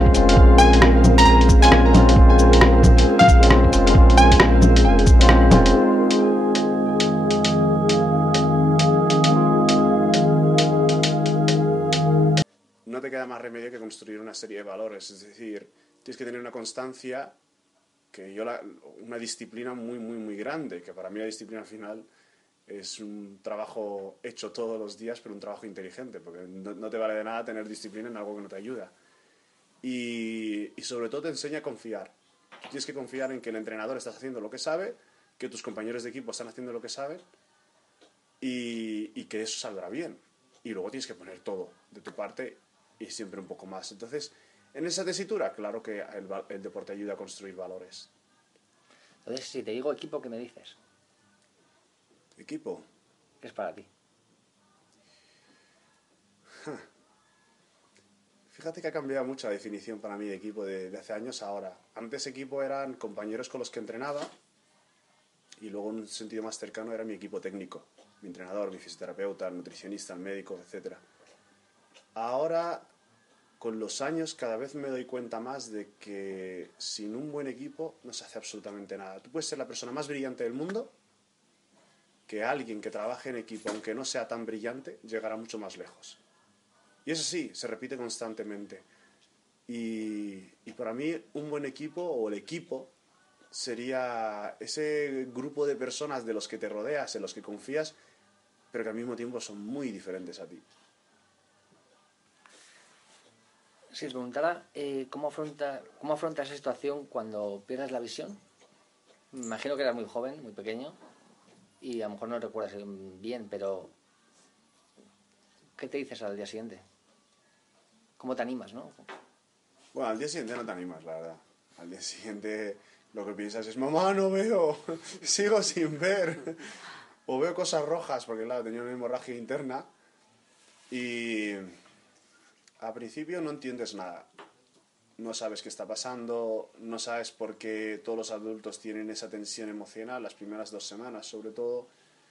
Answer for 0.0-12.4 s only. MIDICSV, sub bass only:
0, 0, Header, 1, 2, 480
1, 0, Start_track
1, 0, Tempo, 447761
1, 393, Time_signature, 4, 2, 24, 8
1, 13317, End_track
2, 0, Start_track
2, 0, Title_t, "Sub bass"
2, 0, Program_c, 0, 38
2, 0, Note_on_c, 0, 34, 101
2, 143, Note_off_c, 0, 34, 0
2, 149, Note_on_c, 0, 29, 101
2, 377, Note_off_c, 0, 29, 0
2, 392, Note_on_c, 0, 34, 98
2, 1342, Note_off_c, 0, 34, 0
2, 1353, Note_on_c, 0, 34, 98
2, 1822, Note_off_c, 0, 34, 0
2, 1835, Note_on_c, 0, 34, 103
2, 2303, Note_off_c, 0, 34, 0
2, 2317, Note_on_c, 0, 34, 102
2, 3264, Note_off_c, 0, 34, 0
2, 3515, Note_on_c, 0, 34, 98
2, 3983, Note_off_c, 0, 34, 0
2, 3989, Note_on_c, 0, 29, 100
2, 4217, Note_off_c, 0, 29, 0
2, 4234, Note_on_c, 0, 34, 103
2, 5194, Note_on_c, 0, 29, 84
2, 5210, Note_off_c, 0, 34, 0
2, 5420, Note_off_c, 0, 29, 0
2, 5430, Note_on_c, 0, 34, 97
2, 5901, Note_off_c, 0, 34, 0
2, 5916, Note_on_c, 0, 29, 96
2, 6141, Note_off_c, 0, 29, 0
2, 13317, End_track
0, 0, End_of_file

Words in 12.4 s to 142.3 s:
no te queda más remedio que construir una serie de valores. Es decir, tienes que tener una constancia, que yo una disciplina muy, muy, muy grande, que para mí la disciplina al final es un trabajo hecho todos los días, pero un trabajo inteligente, porque no, te vale de nada tener disciplina en algo que no te ayuda. Y, y sobre todo te enseña a confiar. Tienes que confiar en que el entrenador está haciendo lo que sabe, que tus compañeros de equipo están haciendo lo que saben y, y que eso saldrá bien. Y luego tienes que poner todo de tu parte y siempre un poco más. Entonces, en esa tesitura, claro que el, el deporte ayuda a construir valores. Entonces, si te digo equipo, ¿qué me dices? Equipo, ¿Qué es para ti? Fíjate que ha cambiado mucho la definición para mí de equipo de, de hace años a ahora. Antes equipo eran compañeros con los que entrenaba y luego en un sentido más cercano era mi equipo técnico, mi entrenador, mi fisioterapeuta, el nutricionista, el médico, etc. Ahora con los años cada vez me doy cuenta más de que sin un buen equipo no se hace absolutamente nada. Tú puedes ser la persona más brillante del mundo, que alguien que trabaje en equipo, aunque no sea tan brillante, llegará mucho más lejos. Y eso sí, se repite constantemente. Y, para mí un buen equipo o el equipo sería ese grupo de personas de los que te rodeas, en los que confías, pero que al mismo tiempo son muy diferentes a ti. Si os preguntara eh, ¿cómo, afronta, cómo afrontas esa situación cuando pierdes la visión. Me imagino que eras muy joven, muy pequeño, y a lo mejor no recuerdas bien, pero ¿qué te dices al día siguiente? ¿Cómo te animas, no? Bueno, al día siguiente no te animas, la verdad. Al día siguiente lo que piensas es, mamá, no veo, sigo sin ver. O veo cosas rojas, porque claro, tenía una hemorragia interna. Y a principio no entiendes nada. No sabes qué está pasando, no sabes por qué todos los adultos tienen esa tensión emocional las primeras dos semanas, sobre todo.